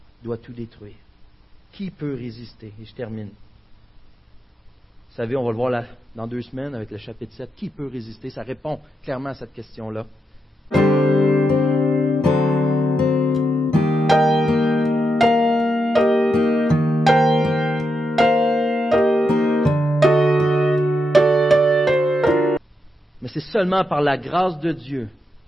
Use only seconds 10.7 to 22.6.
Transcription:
<<
  \new Staff \with { instrumentName = "Felt piano" } { \time 4/4 \key d \phrygian \tempo 4 = 81 << { c''2.~ c''8 r8 | r8 g''4 r8 f''4 ees''4 | r8 g''4 r8 f''4 ees''4 | r8 ees''4 r8 d''8 d''8 c''8 bes'8 | } \\ { <g' a'>2.~ <g' a'>8 r8 | r8 <bes' ees''>4. bes'4 <g' bes'>4 | r8 <bes' c''>4. <bes' c''>4 <g' bes'>4 | r8 <fis' a'>4. <fis' a'>4. <d' f'>8 | } >> }
  \new Staff \with { instrumentName = "Steel-string acoustic guitar" } { \time 4/4 \key d \phrygian << { <g c' d' g'>4 c'4 <fis c' fis' a'>4 c'4 | <g bes ees' g'>4 bes2~ bes8 <bes ees' g'>8~ | <bes ees' g'>4 bes2~ bes8 <bes ees' bes'>8 | r4 fis'2~ fis'8 fis'8 | } \\ { d2 d2 | ees1 | ees1 | d1 | } >> }
>>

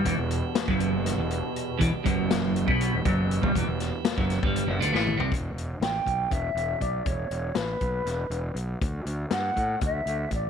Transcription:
<<
  \new Staff \with { instrumentName = "Flute" } { \time 7/8 \key e \minor \tempo 4 = 120 r2. r8 | r2. r8 | r2. r8 | r4 g''4 e''4 d''8 |
cis''4 b'2 r8 | r4 fis''4 e''4 d''8 | }
  \new Staff \with { instrumentName = "Tonewheel organ" } { \time 7/8 \key e \minor <e b g' b'>2.~ <e b g' b'>8~ | <e b g' b'>2.~ <e b g' b'>8~ | <e b g' b'>2.~ <e b g' b'>8 | r2. r8 |
r2. r8 | r2. r8 | }
  \new Staff \with { instrumentName = "Synth drone" } { \clef bass \time 7/8 \key e \minor <e, b,>2.~ <e, b,>8~ | <e, b,>2.~ <e, b,>8~ | <e, b,>2.~ <e, b,>8 | r2. r8 |
r2. r8 | r2. r8 | }
  \new Staff \with { instrumentName = "Clean electric guitar" } { \clef bass \time 7/8 \key e \minor e,16 e,8 r8 fis,4 e,8 r8. | e,16 r16 fis,4~ fis,16 b,8 e,16 fis,8. g,16 | e,16 e,8 r8 fis,8 g,8 fis,16 d16 a,8 c16 | r2. r8 |
r2. r8 | r2. r8 | }
  \new Staff \with { instrumentName = "Fingered electric bass" } { \clef bass \time 7/8 \key e \minor e,,16 e,,8 r8 fis,,4 e,,8 r8. | e,,16 r16 fis,,4~ fis,,16 b,,8 e,,16 fis,,8. g,,16 | e,,16 e,,8 r8 fis,,8 g,,8 fis,,16 d,16 a,,8 c,16 | e,,8 e,,8 a,,8 b,,8 e,,8 e,,8 b,,8 |
e,,8 e,,8 a,,8 b,,8 e,,8 e,,8 b,,8 | d,8 d,8 g,8 a,8 d,8 d,8 a,,8 | }
  \new DrumStaff \with { instrumentName = "Drums" } \drummode { \time 7/8 <hh bd>8 hh8 <hh sn>16 bd16 hh8 <hh sn>8 hh8 hh8 | <hh bd>8 <hh bd>8 <hh sn>8 hh16 bd16 hh8 <hh bd>8 hh16 bd16 | <hh bd>8 <hh sn>8 <hh sn>16 bd16 <hh sn>16 bd16 hh8 hh16 sn16 toml16 tomfh16 | <hh bd>8 hh8 <hh sn>8 <hh bd>8 <hh bd>8 hh8 <hh bd>8 |
<hh bd>8 hh8 <hh sn>8 <hh bd>8 <hh sn>8 hh8 hh8 | <hh bd>8 hh8 <hh sn>8 <hh bd>8 <hh bd>8 hh8 <hh bd>8 | }
>>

